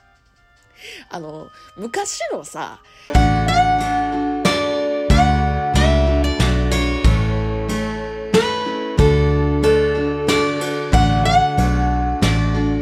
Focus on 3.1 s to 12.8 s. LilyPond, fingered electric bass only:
\new Staff \with { instrumentName = "Fingered electric bass" } { \clef bass \time 3/4 \key d \major \tempo 4 = 92 a,,2. | d,4 cis,4 b,,4 | a,,2. | d,2. |
a,,4 b,,4 a,,4 | }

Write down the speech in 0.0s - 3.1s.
あの、昔のさ、